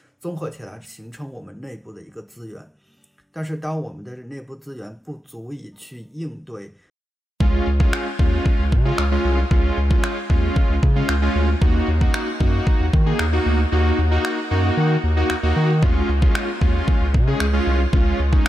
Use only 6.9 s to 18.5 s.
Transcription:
7.40 sub bass C#2, analog polysynth G#3 C#4 F4, kick
7.67 sub bass C#2
7.80 analog polysynth G#3 C#4 F4, kick
7.93 finger snap
8.19 sub bass D#2, analog polysynth G#3 C#4 F4, kick
8.46 kick
8.59 sub bass C#2
8.72 sub bass C#3, kick
8.85 analog polysynth G#3 C#4 F4
8.98 sub bass C#2, finger snap
9.11 analog polysynth G#3 C#4 F4
9.25 sub bass C2
9.51 sub bass C#2, analog polysynth G#3 C#4 F4, kick
9.77 sub bass C#2
9.90 analog polysynth G#3 C#4 F4, kick
10.04 finger snap
10.30 sub bass D#2, analog polysynth G#3 C#4 F4, kick
10.56 kick
10.69 sub bass C#2
10.83 sub bass C#3, kick
10.96 analog polysynth G#3 C#4 F4
11.09 sub bass C#2, finger snap
11.22 analog polysynth G#3 C#4 F4
11.35 sub bass D2
11.61 sub bass D#2, analog polysynth A#3 D#4 F#4, kick
11.88 sub bass D#2
12.01 analog polysynth A#3 D#4 F#4, kick
12.14 finger snap
12.40 sub bass F#2, analog polysynth A#3 D#4 F#4, kick
12.67 kick
12.80 sub bass D#2
12.93 sub bass D#3, kick
13.06 analog polysynth A#3 D#4 G#4
13.19 sub bass D#2, finger snap
13.32 analog polysynth A#3 D#4 F#4
13.46 sub bass D2
13.72 sub bass D#2, analog polysynth A#3 D#4 F#4
13.99 sub bass D#2
14.11 analog polysynth A#3 D#4 F#4
14.25 finger snap
14.51 sub bass F#2, analog polysynth A#3 D#4 F#4
14.77 sub bass D#3
15.04 sub bass D#2
15.17 analog polysynth A#3 D#4 F#4
15.30 sub bass D#2, finger snap
15.43 sub bass D#2, analog polysynth A#3 D#4 F#4
15.56 sub bass D#3
15.82 sub bass C#2, analog polysynth G#3 C#4 F4, kick
16.09 sub bass C#2
16.22 analog polysynth G#3 C#4 F4, kick
16.35 finger snap
16.61 sub bass D#2, analog polysynth G#3 C#4 F4, kick
16.88 kick
17.01 sub bass C#2
17.14 sub bass C#3, kick
17.27 analog polysynth G#3 C#4 G#4
17.40 sub bass C#2, finger snap
17.53 analog polysynth G#3 C#4 F4
17.67 sub bass C2
17.93 sub bass C#2, analog polysynth G#3 C#4 F4, kick
18.19 sub bass C#2
18.32 analog polysynth G#3 C#4 D#4, kick

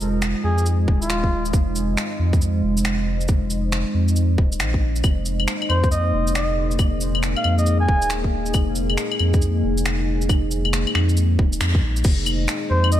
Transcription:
Already playing: sub bass F1, ambient pad G#3 D#4 F4 C5 D#5
0.00 shaker
0.22 finger snap, shaker
0.44 sub bass F2, muted trumpet G#4
0.58 shaker
0.66 shaker
0.88 sub bass D#1, kick
1.02 muted trumpet F4, shaker
1.10 finger snap, shaker
1.24 kick
1.45 shaker
1.53 sub bass F1, kick, shaker
1.76 shaker
1.97 finger snap, shaker
2.19 sub bass F2
2.33 kick, shaker
2.41 shaker
2.63 sub bass F1
2.77 shaker
2.85 finger snap, shaker
3.21 shaker
3.28 kick, shaker
3.50 shaker
3.72 finger snap, shaker
3.94 sub bass F2
4.08 shaker
4.16 shaker
4.38 sub bass D#1, kick
4.52 shaker
4.60 sub bass A#1, finger snap, shaker
4.74 kick
4.96 shaker
5.04 sub bass F1, ambient pad A#3, kick, claves, shaker
5.26 shaker
5.40 claves
5.48 finger snap, shaker
5.61 ambient pad G#4, claves
5.69 sub bass F2, muted trumpet C5, claves
5.84 kick, shaker
5.91 muted trumpet D#5, shaker
6.13 sub bass F1
6.27 shaker
6.35 muted trumpet D#5, finger snap, shaker
6.71 shaker
6.79 kick, claves, shaker
7.01 shaker
7.15 claves
7.23 finger snap, shaker
7.37 muted trumpet F5, claves
7.44 sub bass F2, claves
7.58 muted trumpet D#5, shaker
7.66 shaker
7.81 muted trumpet G#5
7.88 sub bass D#1, kick
8.02 shaker
8.10 finger snap, shaker
8.24 kick
8.46 shaker
8.54 sub bass F1, kick, claves, shaker
8.75 shaker
8.90 claves
8.98 finger snap, shaker
9.12 claves
9.19 sub bass F2, claves
9.34 kick, shaker
9.42 shaker
9.64 sub bass F1
9.78 shaker
9.86 finger snap, shaker
10.22 shaker
10.29 kick, claves, shaker
10.51 shaker
10.65 claves
10.73 finger snap, shaker
10.87 claves
10.95 sub bass F2, finger snap, claves
11.09 shaker
11.17 shaker
11.39 sub bass D#1, kick
11.53 shaker
11.61 sub bass F2, finger snap, shaker
11.75 kick
11.82 sub bass A#1
11.96 shaker
12.04 sub bass F1, ambient pad G#3, kick, crash, shaker
12.26 claves, shaker
12.45 ambient pad F4, finger snap, shaker
12.70 sub bass F2, muted trumpet C5
12.84 claves
12.92 muted trumpet D#5, shaker

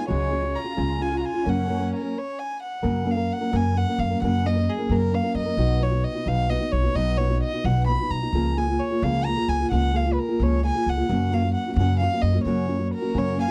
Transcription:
0.07 upright bass C#2, nylon-string guitar C#3 F#3 C#4 F#4 G#4, violin section G#3, violin C#5
0.31 nylon-string guitar F#3 C#4 F#4 G#4
0.42 nylon-string guitar F#4 G#4
0.55 violin section F4, violin A#5
0.64 nylon-string guitar C#4 F#4 G#4
0.77 upright bass C#2, nylon-string guitar C#3 G#3 C#4 F4 G#4
0.99 nylon-string guitar G#3 C#4 F4 G#4, violin section F4, violin G#5
1.11 nylon-string guitar C#4 F4 G#4
1.17 violin section F#4, violin A#5
1.21 violin section F4, violin G#5
1.34 nylon-string guitar C#4 F4 G#4
1.44 nylon-string guitar F#2 C#3 F#3 A#3 C#4 A#4, upright bass F#2, violin section C#4
1.49 violin F#5
1.68 nylon-string guitar F#3 A#3 C#4 A#4
1.80 nylon-string guitar F#3 A#3 C#4 A#4
1.95 violin A#4
2.02 nylon-string guitar F#3 A#3 C#4 A#4
2.18 violin C#5
2.39 violin G#5
2.62 violin F#5
2.82 nylon-string guitar F#2 C#3 F#3 A#3 C#4 A#4, upright bass F#2
3.05 nylon-string guitar F#3 A#3 C#4 A#4
3.10 violin F5
3.17 nylon-string guitar F#3 A#3 C#4 A#4
3.32 violin F#5
3.41 nylon-string guitar F#3 A#3 C#4 A#4
3.51 nylon-string guitar F#2 C#3 F#3 A#3 C#4 A#4, upright bass F#2
3.56 violin G#5
3.76 nylon-string guitar F#3 A#3 C#4 A#4, violin F#5
3.89 nylon-string guitar F#3 A#3 C#4 A#4
3.98 upright bass F#2, violin F5
4.10 nylon-string guitar F#3 A#3 C#4 A#4
4.21 upright bass F#2, nylon-string guitar F#2 C#3 F#3 A#3 C#4 A#4, violin F#5
4.45 nylon-string guitar F#3 A#3 C#4 A#4, violin D#5
4.56 nylon-string guitar F#3 A#3 C#4 A#4
4.69 violin G#4
4.78 nylon-string guitar F#3 A#3 C#4 A#4
4.90 upright bass F#2, nylon-string guitar F#2 C#3 F#3 A#3 C#4 A#4, violin A#4
5.12 nylon-string guitar F#3 A#3 C#4 A#4, violin F5
5.23 nylon-string guitar F#3 A#3 C#4 A#4
5.35 upright bass F#2, violin D#5
5.46 nylon-string guitar F#3 A#3 C#4 A#4
5.57 upright bass B1, nylon-string guitar B2 F#3 B3 D#4 F#4
5.80 nylon-string guitar F#3 B3 D#4 F#4, violin C#5
5.91 nylon-string guitar B3 D#4 F#4
6.04 violin D#5
6.14 nylon-string guitar B3 D#4 F#4
6.26 upright bass B1, nylon-string guitar B2 F#3 B3 D#4 F#4, violin F5
6.49 nylon-string guitar F#3 B3 D#4 F#4, violin D#5
6.60 nylon-string guitar B3 D#4 F#4
6.72 upright bass B1, violin C#5
6.83 nylon-string guitar B3 D#4 F#4
6.95 upright bass B1, nylon-string guitar B2 F#3 B3 D#4 F#4, violin D#5
7.17 nylon-string guitar F#3 B3 D#4 F#4, violin C#5
7.30 nylon-string guitar B3 D#4 F#4
7.43 violin D#5
7.54 nylon-string guitar B3 D#4 F#4
7.64 upright bass B1, nylon-string guitar B2 F#3 B3 D#4 F#4, violin F#5
7.87 nylon-string guitar F#3 B3 D#4 F#4, violin B5
8.00 nylon-string guitar B3 D#4 F#4
8.10 upright bass B1, violin A#5
8.22 nylon-string guitar B3 D#4 F#4
8.33 upright bass C#2, nylon-string guitar C#3 F3 A#3 F4 G#4
8.56 nylon-string guitar F3 A#3 F4 G#4, violin G#5
8.68 nylon-string guitar A#3 F4 G#4
8.79 violin C#5
8.91 nylon-string guitar A#3 F4 G#4
9.02 upright bass C#2, nylon-string guitar C#3 F3 A#3 F4 G#4, violin F5
9.25 nylon-string guitar F3 A#3 F4 G#4, violin A#5
9.37 nylon-string guitar A#3 F4 G#4
9.48 upright bass C#2, violin G#5
9.60 nylon-string guitar A#3 F4 G#4
9.71 upright bass C#2, nylon-string guitar C#3 F3 A#3 F4 G#4, violin F#5
9.93 nylon-string guitar F3 A#3 F4 G#4, violin F5
10.04 nylon-string guitar A#3 F4 G#4
10.13 violin B4
10.19 violin A#4
10.29 nylon-string guitar A#3 F4 G#4
10.40 upright bass C#2, nylon-string guitar C#3 F3 A#3 F4 G#4, violin C#5
10.63 nylon-string guitar A#3 F4, violin G#5
10.75 nylon-string guitar A#3 F4 G#4
10.86 upright bass C#2, violin F#5
10.97 nylon-string guitar A#3 F4 G#4
11.08 nylon-string guitar F#2 C#3 F#3 A#3 C#4 F#4, upright bass F#2
11.32 nylon-string guitar F#3 A#3 C#4 F#4, violin F5
11.45 nylon-string guitar F#3 F#4
11.54 violin F#5
11.68 nylon-string guitar F#3 A#3 C#4 F#4
11.76 upright bass F#2, nylon-string guitar F#2 C#3 F#3 A#3 C#4 F#4, violin F#5
12.00 nylon-string guitar F#3 A#3 C#4 F#4, violin F5
12.13 nylon-string guitar F#3 A#3 C#4 F#4
12.21 upright bass F#2, violin D#5
12.35 nylon-string guitar F#3 A#3 C#4 F#4
12.44 upright bass F#2, nylon-string guitar F#2 C#3 F#3 A#3 C#4 F#4, violin C#5
12.68 nylon-string guitar F#3 A#3 C#4 F#4
12.79 nylon-string guitar F#3 A#3 F#4
12.94 violin section F#4, violin A#4
13.02 nylon-string guitar F#3 A#3 C#4 F#4
13.14 nylon-string guitar F#2 C#3 F#3 A#3 C#4 F#4, upright bass F#2
13.18 violin section A#4, violin C#5
13.37 nylon-string guitar F#3 A#3 C#4 F#4, violin G#5
13.41 violin section F5

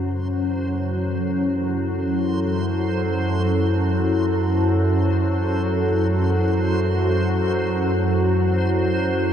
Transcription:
Already playing: synth drone F#2 F#3, analog synth pad F#3 C#4 E4 A4, synth texture C5
3.93 analog synth pad F#4

